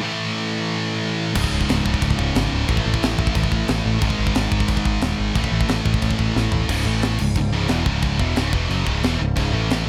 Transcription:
0.01 1.33 A2 medium
0.01 1.35 E3 loud
0.01 1.35 A3 loud
1.34 1.46 C#1 loud
1.34 2.67 C#2 medium
1.34 2.68 G#2 medium
1.34 2.69 C#3 medium
1.34 kick loud
1.34 china medium
1.34 crash loud
1.44 kick medium
1.52 1.63 C#1 medium
1.61 kick medium
1.69 1.80 C#1 medium
1.69 snare loud
1.69 china medium
1.86 1.96 C#1 loud
1.86 kick medium
1.94 kick medium
2.02 2.13 C#1 medium
2.02 kick loud
2.02 china medium
2.10 kick medium
2.19 2.30 C#1 medium
2.19 kick medium
2.35 2.46 G#1 loud
2.35 snare loud
2.35 china medium
2.53 2.63 C#1 loud
2.68 2.80 A1 medium
2.68 4.00 A2 medium
2.68 4.02 E3 medium
2.68 4.02 A3 loud
2.68 kick loud
2.68 china medium
2.77 kick medium
2.86 2.97 A1 loud
2.94 kick medium
3.03 3.13 A1 medium
3.03 snare loud
3.03 china medium
3.19 3.29 A1 loud
3.19 kick medium
3.27 kick loud
3.35 3.46 A1 medium
3.35 kick loud
3.35 china medium
3.43 kick medium
3.52 3.63 A1 loud
3.52 kick medium
3.68 3.80 A1 loud
3.68 snare loud
3.68 china medium
3.86 3.97 A1 medium
4.00 4.13 G#1 loud
4.00 5.34 G#2 medium
4.00 5.35 D#3 loud
4.00 5.36 G#3 loud
4.00 kick loud
4.00 china medium
4.10 kick medium
4.19 4.30 G#1 loud
4.27 kick medium
4.35 4.47 G#1 medium
4.35 snare loud
4.35 china medium
4.52 4.63 G#1 loud
4.52 kick loud
4.60 kick medium
4.68 4.80 G#1 medium
4.68 kick loud
4.68 china medium
4.77 kick medium
4.85 4.96 G#1 medium
4.85 kick medium
5.01 5.13 D#1 loud
5.01 snare loud
5.01 china medium
5.20 5.30 G#1 medium
5.35 5.47 A1 medium
5.35 6.68 A2 medium
5.35 6.69 E3 medium
5.35 6.69 A3 loud
5.35 kick loud
5.35 china medium
5.44 kick medium
5.52 5.63 A1 medium
5.61 kick medium
5.68 5.80 A1 medium
5.68 snare loud
5.68 china medium
5.85 5.96 A1 loud
5.85 kick medium
5.94 kick loud
6.02 6.13 A1 medium
6.02 kick loud
6.02 china medium
6.11 kick medium
6.19 6.30 A1 medium
6.19 kick medium
6.36 6.47 A1 loud
6.36 snare medium
6.52 6.63 A1 medium
6.52 floor tom loud
6.69 6.85 C#1 medium
6.69 6.85 C#2 medium
6.69 6.85 G#2 loud
6.69 6.86 C#3 loud
6.69 kick loud
6.69 crash loud
6.69 china medium
6.85 7.17 A1 loud
6.85 7.19 A2 medium
6.85 7.19 E3 loud
6.85 7.19 A3 loud
7.02 snare loud
7.02 china medium
7.18 7.35 C#1 medium
7.18 7.33 C#2 medium
7.18 7.33 G#2 medium
7.18 crash loud
7.35 7.52 C#1 medium
7.35 7.50 C#2 medium
7.35 7.50 G#2 medium
7.35 kick loud
7.35 china medium
7.52 7.68 C#1 loud
7.52 7.68 C#2 medium
7.52 7.69 G#2 medium
7.52 7.70 C#3 loud
7.68 7.85 E1 loud
7.68 7.85 E2 medium
7.68 7.86 B2 medium
7.68 7.86 E3 loud
7.68 snare loud
7.68 china medium
7.85 8.17 C#1 medium
7.85 8.19 C#2 medium
7.85 8.19 G#2 loud
7.85 8.20 C#3 medium
7.85 kick loud
8.02 kick loud
8.02 china medium
8.19 8.35 E1 loud
8.19 8.36 E2 loud
8.19 8.36 B2 loud
8.19 8.36 E3 loud
8.19 kick medium
8.36 8.52 C#1 medium
8.36 8.52 C#2 medium
8.36 8.52 G#2 loud
8.36 8.53 C#3 loud
8.36 snare loud
8.36 china medium
8.52 8.69 E1 loud
8.52 8.69 E2 loud
8.52 8.69 B2 loud
8.52 8.70 E3 loud
8.52 kick loud
8.69 8.85 F#1 medium
8.69 8.85 F#2 medium
8.69 8.86 C#3 medium
8.69 8.86 F#3 medium
8.69 china medium
8.85 9.02 C#1 loud
8.85 9.02 C#2 medium
8.85 9.03 G#2 loud
8.85 9.03 C#3 loud
8.85 kick loud
9.03 9.19 E1 loud
9.03 9.19 E2 medium
9.03 9.20 B2 medium
9.03 9.20 E3 medium
9.03 snare loud
9.03 china medium
9.20 9.35 C#1 medium
9.20 9.33 C#2 medium
9.20 9.34 G#2 medium
9.36 9.52 C#1 medium
9.36 9.52 C#2 loud
9.36 9.52 G#2 loud
9.36 9.53 C#3 loud
9.36 kick loud
9.36 china medium
9.52 9.84 A1 loud
9.52 9.85 A2 medium
9.52 9.86 E3 loud
9.52 9.86 A3 medium
9.70 snare loud
9.70 china medium

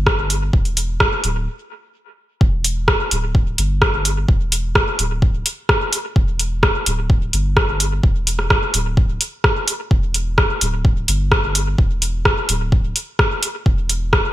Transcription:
0.00 0.50 G1 medium
0.07 kick loud
0.07 cross-stick medium
0.30 open hi-hat medium
0.53 1.09 E1 loud
0.53 kick loud
0.65 open hi-hat soft
0.77 open hi-hat medium
1.00 kick loud
1.00 cross-stick medium
1.24 1.47 D1 loud
1.24 open hi-hat medium
2.41 2.96 E1 loud
2.41 kick loud
2.64 open hi-hat medium
2.88 kick loud
2.88 cross-stick medium
3.11 3.55 D1 loud
3.11 open hi-hat medium
3.35 kick loud
3.58 4.25 G1 medium
3.58 open hi-hat medium
3.82 kick loud
3.82 cross-stick medium
4.05 open hi-hat medium
4.28 4.84 E1 loud
4.28 kick loud
4.52 open hi-hat medium
4.75 kick loud
4.75 cross-stick medium
4.99 5.42 D1 loud
4.99 open hi-hat medium
5.22 kick loud
5.46 open hi-hat medium
5.69 kick loud
5.69 cross-stick medium
5.93 open hi-hat medium
6.16 6.71 E1 loud
6.16 kick loud
6.39 open hi-hat medium
6.63 kick loud
6.63 cross-stick medium
6.86 7.30 D1 loud
6.86 open hi-hat medium
7.10 kick loud
7.33 8.00 G1 medium
7.33 open hi-hat medium
7.57 kick loud
7.57 cross-stick medium
7.80 open hi-hat medium
8.03 8.59 E1 loud
8.03 kick loud
8.27 open hi-hat medium
8.39 cross-stick soft
8.50 kick loud
8.50 cross-stick medium
8.74 9.17 D1 loud
8.74 open hi-hat medium
8.97 kick loud
9.21 open hi-hat medium
9.44 kick loud
9.44 cross-stick medium
9.68 open hi-hat medium
9.91 10.46 E1 loud
9.91 kick loud
10.14 open hi-hat medium
10.38 kick loud
10.38 cross-stick medium
10.61 11.05 D1 loud
10.61 open hi-hat medium
10.85 kick loud
11.08 11.75 G1 medium
11.08 open hi-hat medium
11.32 kick loud
11.32 cross-stick medium
11.55 open hi-hat medium
11.78 12.34 E1 loud
11.78 kick loud
12.02 open hi-hat medium
12.25 kick loud
12.25 cross-stick medium
12.49 12.92 D1 loud
12.49 open hi-hat medium
12.72 kick loud
12.96 open hi-hat medium
13.19 kick loud
13.19 cross-stick medium
13.43 open hi-hat medium
13.66 14.21 E1 loud
13.66 kick loud
13.89 open hi-hat medium
14.13 kick loud
14.13 cross-stick medium

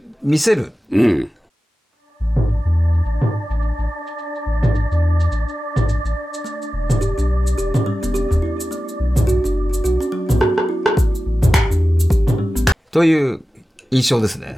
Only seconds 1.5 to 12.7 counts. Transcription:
1.91 10.40 D4 medium
1.91 10.40 D5 medium
1.91 cabasa soft
2.09 cabasa soft
2.20 2.60 A1 medium
2.36 mid tom medium
2.36 cabasa medium
2.49 cabasa soft
2.65 3.01 E2 medium
2.65 cabasa soft
2.94 cabasa medium
3.05 3.18 A1 medium
3.05 cabasa medium
3.22 mid tom medium
3.22 cabasa soft
3.49 3.72 A1 medium
3.49 cabasa medium
3.62 cabasa soft
3.78 3.88 A1 medium
3.78 cabasa soft
4.07 cabasa medium
4.19 cabasa medium
4.35 cabasa soft
4.46 4.86 A1 medium
4.63 mid tom medium
4.63 cabasa medium
4.75 cabasa soft
4.91 5.28 E2 medium
4.91 cabasa soft
5.20 cabasa medium
5.31 5.45 A1 medium
5.31 cabasa medium
5.49 cabasa soft
5.76 5.98 A1 medium
5.76 mid tom medium
5.76 cabasa medium
5.89 cabasa soft
6.04 6.14 A1 medium
6.04 cabasa soft
6.34 cabasa medium
6.44 6.54 A3 medium
6.44 cabasa soft
6.62 cabasa soft
6.73 7.13 E1 medium
6.90 mid tom medium
6.90 cabasa medium
7.01 7.17 G4 medium
7.01 cabasa medium
7.18 7.54 B1 loud
7.18 7.29 D4 medium
7.18 cabasa soft
7.47 cabasa medium
7.58 7.71 E1 medium
7.58 7.73 G4 medium
7.58 cabasa medium
7.74 7.85 C#4 medium
7.74 mid tom medium
7.74 cabasa soft
7.86 7.96 G3 loud
8.03 8.25 E1 medium
8.03 8.14 B3 medium
8.03 cabasa medium
8.14 8.30 G4 medium
8.14 cabasa medium
8.31 8.40 E1 medium
8.31 udu loud
8.31 cabasa soft
8.42 8.58 E4 medium
8.60 cabasa medium
8.71 8.80 A3 medium
8.71 cabasa soft
8.89 cabasa soft
8.99 9.39 B1 medium
9.15 mid tom medium
9.15 udu medium
9.15 cabasa medium
9.27 9.43 F#4 loud
9.27 cabasa soft
9.44 9.81 F#1 loud
9.44 9.55 D4 medium
9.44 cabasa soft
9.74 cabasa medium
9.84 9.98 B1 medium
9.84 9.99 F#4 medium
9.84 cabasa medium
10.01 10.12 C#4 medium
10.01 cabasa soft
10.12 10.22 F#3 loud
10.29 10.41 B1 medium
10.29 10.40 B3 medium
10.29 mid tom medium
10.29 cabasa medium
10.41 10.57 F#4 medium
10.41 cross-stick medium
10.58 cross-stick medium
10.69 10.85 E4 medium
10.86 cross-stick medium
10.97 11.07 A3 medium
10.97 kick loud
10.97 cabasa medium
11.15 cabasa soft
11.26 11.66 A1 loud
11.42 mid tom medium
11.42 udu medium
11.42 cabasa medium
11.54 11.70 G4 medium
11.54 finger snap medium
11.54 kick loud
11.54 cabasa medium
11.70 12.07 E2 loud
11.70 11.81 D4 medium
11.70 cabasa soft
12.00 cabasa medium
12.10 12.24 A1 medium
12.10 12.25 G4 medium
12.10 kick loud
12.10 cabasa medium
12.27 12.38 C#4 medium
12.27 mid tom medium
12.27 cabasa soft
12.38 12.48 G3 loud
12.55 12.72 A1 medium
12.55 12.67 B3 medium
12.55 cabasa medium
12.67 12.72 G4 medium
12.67 finger snap medium
12.67 kick medium
12.67 cabasa medium

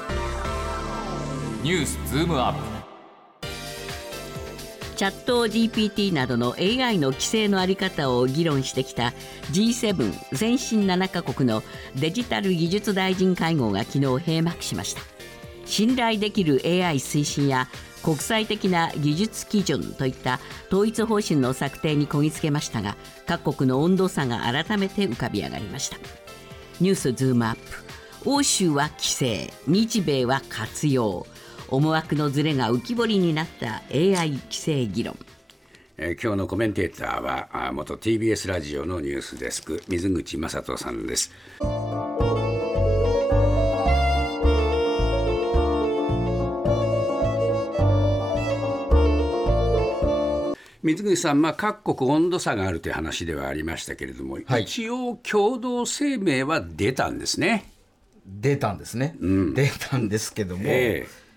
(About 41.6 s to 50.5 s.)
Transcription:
41.60 41.97 A1 medium
41.60 41.90 F3 medium
41.60 41.71 A3 medium
41.60 41.71 D4 medium
41.60 41.88 D5 medium
41.60 41.93 D5 medium
41.91 42.25 F3 medium
41.91 42.06 A3 medium
41.91 42.06 D4 medium
42.15 42.59 E3 medium
42.15 42.40 A3 medium
42.15 42.33 A#4 medium
42.15 42.19 C#5 soft
42.20 42.54 A1 loud
42.20 42.41 C#4 medium
42.20 42.33 A#4 medium
42.31 42.47 A4 medium
42.36 42.78 A4 medium
42.45 42.75 A#4 medium
42.61 43.02 E3 medium
42.61 42.82 A3 medium
42.61 42.83 E4 medium
42.74 43.09 F#1 medium
42.74 42.89 C#5 medium
42.74 43.06 C#5 medium
42.86 43.02 A4 medium
43.01 43.36 E3 medium
43.01 43.17 A3 medium
43.01 43.17 C#4 medium
43.01 43.17 A#4 medium
43.01 43.22 A#4 medium
43.15 43.29 C#5 medium
43.21 43.33 C#5 medium
43.29 43.65 G1 medium
43.29 43.71 G3 medium
43.29 43.52 A#3 medium
43.29 43.52 D4 medium
43.29 43.43 C#5 medium
43.29 43.89 C#5 medium
43.43 43.58 D5 medium
43.57 43.80 E5 medium
43.72 44.14 G3 medium
43.72 43.94 A#3 medium
43.72 43.94 C#4 medium
43.80 43.87 G5 medium
43.86 44.20 C#2 medium
43.86 44.25 F5 medium
43.86 44.29 F5 medium
44.15 44.48 G3 medium
44.15 44.29 A#3 medium
44.15 44.29 D4 medium
44.41 44.77 D2 medium
44.41 44.83 F3 medium
44.41 44.64 A3 medium
44.41 44.64 D4 medium
44.41 44.56 A#4 medium
44.45 44.60 A#4 medium
44.56 44.71 A4 medium
44.56 44.73 A4 medium
44.71 45.14 A#4 medium
44.71 45.29 A#4 medium
44.84 45.26 F3 medium
44.84 45.06 A3 medium
44.84 45.06 D4 medium
44.99 45.32 A1 medium
45.13 45.27 C#5 medium
45.27 45.54 F3 medium
45.27 45.41 A3 medium
45.27 45.41 F4 medium
45.27 45.41 A4 medium
45.27 45.44 A4 medium
45.40 45.84 A#4 medium
45.40 45.85 A#4 medium
45.54 45.88 D2 loud
45.54 45.95 F3 medium
45.54 45.76 A3 medium
45.54 45.76 D4 medium
45.81 46.34 A4 medium
45.81 46.28 A4 medium
45.97 46.37 F3 medium
45.97 46.18 A3 medium
45.97 46.18 D4 medium
46.09 46.43 A#1 medium
46.26 46.39 C#5 medium
46.38 46.71 F3 medium
46.38 46.53 A3 medium
46.38 46.53 C#4 medium
46.65 46.99 A1 loud
46.65 47.07 E3 medium
46.65 46.87 A3 medium
46.65 46.88 C#4 medium
46.65 46.78 D5 loud
46.65 46.83 D5 medium
46.77 46.92 C#5 medium
46.81 47.25 C#5 medium
46.92 47.22 D5 medium
47.08 47.48 E3 medium
47.08 47.29 A3 medium
47.08 47.30 C#4 medium
47.20 47.56 A1 medium
47.20 47.36 E5 medium
47.20 47.37 E5 medium
47.33 47.41 C#5 medium
47.39 47.49 A#4 medium
47.39 47.51 C#5 medium
47.49 47.83 E3 medium
47.49 47.64 A3 medium
47.49 47.65 C#4 medium
47.49 47.63 C#5 medium
47.53 47.65 C#5 medium
47.73 47.90 D5 medium
47.73 47.82 E5 medium
47.78 48.12 G1 loud
47.78 48.18 G3 medium
47.78 47.99 A#3 medium
47.78 48.00 D4 medium
47.78 48.38 D5 medium
47.89 48.04 C#5 medium
48.04 48.34 D5 medium
48.20 48.61 G3 medium
48.20 48.41 A#3 medium
48.20 48.42 D4 medium
48.30 48.45 E5 medium
48.35 48.68 A1 medium
48.35 48.52 E5 medium
48.47 48.74 C#5 medium
48.47 48.77 C#5 medium
48.62 48.96 G3 medium
48.62 48.77 A#3 medium
48.62 48.77 C#4 medium
48.90 49.25 D2 loud
48.90 49.31 F3 medium
48.90 49.12 A3 medium
48.90 49.12 D4 medium
48.90 49.06 A#4 medium
48.94 49.07 A#4 medium
49.05 49.20 A4 medium
49.18 49.49 A#4 medium
49.18 49.45 A#4 medium
49.32 49.72 F3 medium
49.32 49.54 A3 medium
49.32 49.54 F4 medium
49.46 49.80 A1 loud
49.46 49.60 D5 medium
49.46 49.79 D5 medium
49.61 49.74 A#4 medium
49.73 50.01 F3 medium
49.73 49.89 A3 medium
49.73 49.89 E4 medium
49.73 49.87 A4 medium
49.78 49.92 A4 medium
49.87 50.01 C#5 medium
49.87 50.04 C#5 medium
50.02 50.36 D2 medium
50.02 50.43 F3 medium
50.02 50.24 A3 medium
50.02 50.24 D4 medium
50.02 50.54 D5 medium
50.07 50.54 D5 medium
50.44 50.54 F3 medium
50.44 50.54 A3 medium
50.44 50.54 D4 medium

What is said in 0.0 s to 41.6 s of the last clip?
ニュースズームアップ。チャット GPT などの AI の規制の在り方を議論してきた G7 先進7カ国の デジタル技術大臣会合が昨日閉幕しました 信頼できる AI 推進や 国際的な技術基準といった統一方針の策定にこぎつけましたが各国の温度差が改めて浮かび上がりました。ニュースズームアップ。欧州は規制日米は活用。思惑のずれが浮き彫りになった AI 規制議論。えー、今日のコメンテーターは元 TBS ラジオのニュースデスク水口正人さんです。